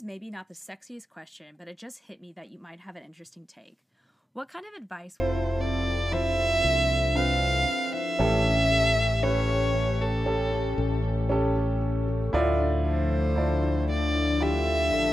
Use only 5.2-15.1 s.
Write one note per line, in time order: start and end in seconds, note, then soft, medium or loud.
5.20 6.61 F1 medium
5.20 5.57 C3 medium
5.20 6.11 F3 medium
5.20 8.15 F3 medium
5.20 5.59 C4 soft
5.20 8.15 C4 medium
5.20 6.12 E4 medium
5.20 6.12 F4 medium
5.20 6.64 A4 medium
5.20 8.15 A4 medium
5.20 8.20 A4 medium
5.20 5.62 C5 medium
5.20 6.08 C5 medium
5.20 6.10 E5 medium
5.35 5.86 E4 soft
5.60 6.37 C4 medium
5.60 6.13 D5 medium
5.86 7.93 E4 soft
6.11 8.30 F3 medium
6.11 8.17 D4 medium
6.11 7.11 E4 medium
6.11 7.11 F4 soft
6.11 7.11 C5 medium
6.11 7.18 E5 loud
6.38 6.88 C4 soft
6.64 7.64 C2 medium
6.64 7.16 A4 medium
6.89 7.66 C4 soft
7.15 8.14 C4 medium
7.15 8.15 F4 medium
7.15 8.70 A4 medium
7.15 8.15 B4 medium
7.15 7.94 F5 medium
7.67 8.30 C4 soft
7.93 9.48 E4 soft
7.93 9.24 E5 medium
8.18 10.74 A1 medium
8.18 10.24 A2 medium
8.18 9.71 A2 medium
8.18 9.71 E3 medium
8.18 15.12 A3 medium
8.18 12.29 C#4 medium
8.18 9.18 C#4 medium
8.18 12.29 G4 medium
8.18 9.18 G4 medium
8.18 9.18 A4 medium
8.45 8.96 C#4 soft
8.71 9.22 A4 medium
8.97 9.74 C#4 soft
9.22 10.21 C#4 medium
9.22 10.22 G4 medium
9.22 10.77 A4 medium
9.22 10.22 B4 medium
9.22 10.02 C#5 medium
9.48 9.99 G4 soft
9.75 10.51 C#4 medium
10.00 11.54 G4 soft
10.00 11.04 A4 medium
10.26 12.33 A2 medium
10.26 11.25 C#4 medium
10.26 11.25 G4 medium
10.26 11.25 A4 medium
10.52 11.02 C#4 soft
10.77 12.29 A1 medium
10.77 11.29 A4 medium
11.03 11.80 C#4 soft
11.29 12.28 C#4 medium
11.29 12.29 G4 medium
11.29 12.85 A4 medium
11.29 12.29 A4 medium
11.55 12.07 G4 medium
11.81 12.44 C#4 soft
12.08 12.44 G4 medium
12.32 14.91 D2 medium
12.32 13.85 A2 medium
12.32 15.12 D3 medium
12.32 14.40 D3 medium
12.32 15.12 F3 medium
12.32 15.12 D4 medium
12.32 13.32 E4 medium
12.32 13.32 F4 medium
12.32 13.32 D5 loud
12.60 13.10 D4 soft
12.85 13.36 A4 medium
12.85 13.86 C5 medium
13.11 13.87 D4 soft
13.36 14.35 E4 medium
13.36 14.35 F4 medium
13.36 14.92 A4 medium
13.36 14.36 D5 medium
13.63 14.15 E4 medium
13.89 14.66 D4 medium
13.89 14.44 D5 medium
14.15 15.12 E4 medium
14.40 15.12 D3 medium
14.40 15.12 E4 medium
14.40 15.12 F4 medium
14.40 15.12 G4 medium
14.40 15.12 E5 medium
14.67 15.12 D4 medium
14.91 15.12 A1 medium
14.91 15.12 A4 medium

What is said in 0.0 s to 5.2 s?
maybe not the sexiest question, but it just hit me that you might have an interesting take. What kind of advice